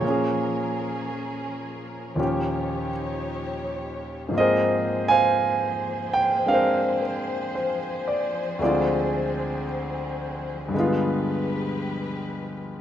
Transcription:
Already playing: string section F3 A#3 A#4, grand piano F4 C#5
0.00 grand piano A#2 F3
0.04 grand piano A#3 C#4, string section C#4 G#4
0.10 grand piano G#4
2.15 grand piano D#2 A#2 F3 A#3 C#4, string section F3 D#4 G4 C#5
2.20 grand piano G4
4.29 grand piano G#2 F3, string section F3 A#3 G#4 C5
4.34 grand piano A#3 C4 D#5
4.39 grand piano G#4 A#4 C5
5.08 grand piano C5 F5 G#5
6.13 grand piano G5
6.46 grand piano G#3 C4 D4 A#4 F5
6.53 grand piano A#4 C5
7.01 grand piano A#4
7.55 grand piano C5
8.08 grand piano D5
8.59 grand piano D2 D3 G#3 C4 D5, string section C4
8.64 grand piano F4 G#4
10.68 grand piano G2 D3
10.73 grand piano G#3 B3, string section G#3 G4 B4
10.79 grand piano F4

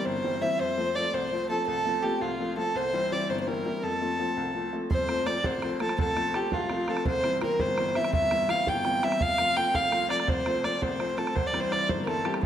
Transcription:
Already playing: upright piano E3 G3 C4
0.05 upright piano G1, fiddle C5
0.23 upright piano E3 G3 C4
0.41 upright piano E3 G3 C4, fiddle E5
0.59 upright piano F2, fiddle C5
0.77 upright piano F3 A3 C4
0.95 upright piano F3 A3 C4, fiddle D5
1.13 upright piano C2, fiddle C5
1.31 upright piano F3 A3 C4
1.49 upright piano F3 A3 C4, fiddle A4
1.67 upright piano C2, fiddle A4
1.85 upright piano F3 A3 C4
2.03 upright piano F3 A3 C4, fiddle G4
2.21 upright piano C2, fiddle F4
2.39 upright piano F3 A3 C4
2.57 upright piano F3 A3 C4, fiddle A4
2.75 upright piano C2, fiddle C5
2.93 upright piano E3 G3 C4
3.11 upright piano E3 G3 C4, fiddle D5
3.29 upright piano G1, fiddle C5
3.40 fiddle C5
3.47 upright piano E3 G3 C4, fiddle A#4
3.65 upright piano E3 G3 C4
3.83 upright piano F2, fiddle A4
4.01 upright piano F3 A3 C4
4.19 upright piano F3 A3 C4
4.37 upright piano C2
4.54 upright piano F3 A3 C4
4.72 upright piano F3 A3 C4
4.91 upright piano F2, fiddle C5, bodhran
5.08 upright piano F3 A3 C4, bodhran
5.26 upright piano F3 A3 C4, fiddle D5, bodhran
5.44 upright piano C2, fiddle C5, bodhran
5.62 upright piano F3 A3 C4, bodhran
5.80 upright piano F3 A3 C4, fiddle A4, bodhran
5.89 bodhran
5.98 upright piano C2, fiddle A4, bodhran
6.16 upright piano F3 A3 C4, bodhran
6.33 upright piano F3 A3 C4, fiddle G4, bodhran
6.52 upright piano C2, fiddle F4, bodhran
6.70 upright piano F3 A3 C4, bodhran
6.88 upright piano F3 A3 C4, fiddle A4, bodhran
6.97 bodhran
7.06 upright piano C2, fiddle C5, bodhran
7.23 upright piano E3 G3 C4, bodhran
7.41 upright piano E3 G3 C4, fiddle A#4, bodhran
7.59 upright piano G1, fiddle C5, bodhran
7.77 upright piano E3 G3 C4, bodhran
7.95 upright piano E3 G3 C4, fiddle E5, bodhran
8.04 bodhran
8.13 upright piano G1, fiddle E5, bodhran
8.31 upright piano E3 G3 C4, bodhran
8.48 upright piano E3 G3 C4, fiddle F5, bodhran
8.67 upright piano G1, fiddle G5, bodhran
8.84 upright piano E3 G3 C4, bodhran
9.02 upright piano E3 G3 C4, fiddle E5, bodhran
9.12 bodhran
9.20 upright piano F2, fiddle F5, bodhran
9.38 upright piano F3 A3 C4, bodhran
9.56 upright piano F3 A3 C4, fiddle G5, bodhran
9.74 upright piano C2, fiddle F5, bodhran
9.91 upright piano F3 A3 C4, bodhran
10.09 upright piano F3 A3 C4, fiddle D5, bodhran
10.20 fiddle D5, bodhran
10.27 upright piano C2, fiddle C5, bodhran
10.46 upright piano F3 A3 C4, bodhran
10.64 upright piano F3 A3 C4, fiddle D5, bodhran
10.81 upright piano C2, fiddle C5, bodhran
10.99 upright piano F3 A3 C4, bodhran
11.17 upright piano F3 A3 C4, fiddle A4, bodhran
11.27 bodhran
11.35 upright piano C2, fiddle C5, bodhran
11.47 fiddle D5
11.53 upright piano E3 G3 C4, bodhran
11.60 fiddle C5
11.71 upright piano E3 G3 C4, fiddle D5, bodhran
11.89 upright piano G1, fiddle C5, bodhran
12.04 upright piano E3 G3 C4, fiddle A4 A#4, bodhran
12.24 upright piano E3 G3 C4, fiddle G4, bodhran
12.34 bodhran

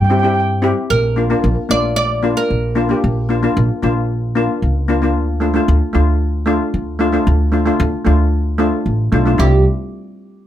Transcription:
Already playing: upright bass G2
0.04 steel pan G5
0.10 steel pan C4 E4 G4 G5
0.19 steel pan C4 G5
0.24 steel pan E4 G4 G5
0.34 steel pan G5
0.40 steel pan G5
0.62 steel pan C4 E4 G4
0.90 upright bass A#1, oud A#4
1.16 steel pan A#3 D4 F4
1.30 steel pan A#3 D4 F4
1.44 upright bass A#1
1.69 upright bass A#1, steel pan A#3 D4 F4, oud D5
1.96 oud D5
2.23 steel pan A#3 D4 F4
2.37 oud A#4
2.50 upright bass A#1
2.75 steel pan A#3 D4 F4
2.89 steel pan A#3 D4 G4
3.04 upright bass A#1
3.29 steel pan A#3 D4 F4
3.43 steel pan A#3 D4 F4
3.57 upright bass A#1
3.82 upright bass A#1, steel pan A#3 D4 F4
4.35 steel pan A#3 D4 F4
4.62 upright bass C#2
4.88 steel pan A#3 D4 F4
5.02 steel pan A#3 D4 F4
5.16 upright bass D2
5.40 steel pan A3 D4 F4
5.54 steel pan A3 D4 F4
5.68 upright bass D2
5.93 upright bass D2, steel pan A3 D4 F4
6.46 steel pan A3 D4 F4
6.74 upright bass D2
6.99 steel pan A3 D4 F4
7.12 steel pan A3 D4 F4
7.27 upright bass D2
7.52 steel pan A3 D4 F4
7.66 steel pan A3 D4 F4
7.80 upright bass D2
8.05 upright bass D2, steel pan A3 D4 F4
8.58 steel pan A3 D4 F4
8.86 upright bass A1
9.12 upright bass B1, steel pan A3 D4 F4
9.26 steel pan A3 D4 F4
9.38 upright bass C2, steel pan G3 C4 E4, oud G4

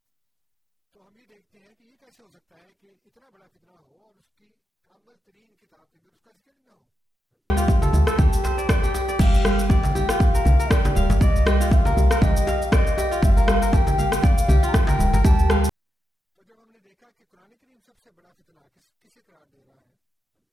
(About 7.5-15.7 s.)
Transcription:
Already playing: fm bass D2, kora G4 A#4 D5 F5
7.57 kora F4, cabasa
7.68 kick, djembe tone, cabasa
7.82 kora A4, djembe slap, low conga, cabasa
7.92 fm bass D2, high conga, djembe tone, low conga, cabasa
8.07 kora A4, cross-stick, cabasa
8.18 fm bass D2, kora G4, kick, high conga, djembe tone, low conga, cabasa
8.33 cabasa
8.44 kora C5, djembe slap, djembe tone, cabasa
8.58 kora D5, cabasa
8.69 kora D5, kick, cross-stick, djembe tone, cabasa
8.83 kora G4, cabasa
8.94 kora G4, djembe slap, djembe tone, cabasa
9.08 kora D5, cabasa
9.19 fm bass G1, kora G4, bansuri F5, kick, crash, djembe tone, high conga, cabasa
9.34 cabasa
9.45 kora F5, cross-stick, high conga, djembe tone, cabasa
9.59 cabasa
9.69 kora D5, bansuri G5, kick, djembe tone, cabasa
9.83 djembe slap, low conga, cabasa
9.95 kora G4, djembe tone, high conga, low conga, cabasa
10.09 kora F4, cross-stick, cabasa
10.20 bansuri G5, kick, djembe tone, cabasa
10.25 bansuri F5
10.34 kora A#4, cabasa
10.45 fm bass C2, djembe tone, low conga, cabasa
10.59 kora A#4, cabasa
10.71 kora G4, bansuri D5, kick, cross-stick, djembe tone, cabasa
10.85 djembe slap, low conga, cabasa
10.95 fm bass D1, kora F5, high conga, djembe tone, cabasa
11.10 fm bass G1, djembe slap, cabasa
11.21 fm bass C2, kora D5, bansuri D#5, kick, djembe tone, high conga, cabasa
11.36 cabasa
11.46 kora G4, cross-stick, high conga, djembe tone, cabasa
11.60 kora F4, cabasa
11.71 bansuri F5, kick, djembe tone, cabasa
11.85 kora A#4, djembe slap, low conga, cabasa
11.97 fm bass C2, high conga, djembe tone, cabasa
12.11 kora A#4, cross-stick, cabasa
12.22 fm bass C2, kora G4, bansuri D#5, kick, high conga, djembe tone, low conga, cabasa
12.37 cabasa
12.47 kora F5, djembe slap, djembe tone, cabasa
12.62 cabasa
12.66 bansuri F5
12.72 kora D5, bansuri F5, kick, cross-stick, djembe tone, cabasa
12.77 bansuri D#5
12.87 cabasa
12.98 kora G4, djembe slap, djembe tone, cabasa
13.11 kora F4, cabasa
13.22 fm bass G1, bansuri F5, kick, high conga, djembe tone, cabasa
13.37 kora A#4, cabasa
13.48 cross-stick, djembe tone, high conga, cabasa
13.62 kora A#4, cabasa
13.73 kora G4, bansuri G5 A5, kick, djembe tone, cabasa
13.87 djembe slap, low conga, cabasa
13.98 kora F5, high conga, djembe tone, low conga, cabasa
14.12 cross-stick, cabasa
14.23 kora D5, bansuri F5, kick, djembe tone, cabasa
14.38 cabasa
14.48 fm bass C2, kora G4, djembe tone, low conga, cabasa
14.63 kora F4, cabasa
14.68 bansuri A#5
14.73 bansuri G5, kick, cross-stick, djembe tone, cabasa
14.87 kora A#4, djembe slap, low conga, cabasa
14.99 fm bass D1, high conga, djembe tone, cabasa
15.13 fm bass G1, kora A#4, djembe slap, cabasa
15.24 fm bass D2, kora G4, bansuri A5, kick, high conga, djembe tone, cabasa
15.39 cabasa
15.50 kora F5, cross-stick, high conga, djembe tone, cabasa
15.64 cabasa

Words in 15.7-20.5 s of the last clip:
تو جب ہم نے دیکھا کہ قرآن کریم سب سے بڑا فتنہ کس، کسے قرار دے رہا ہے،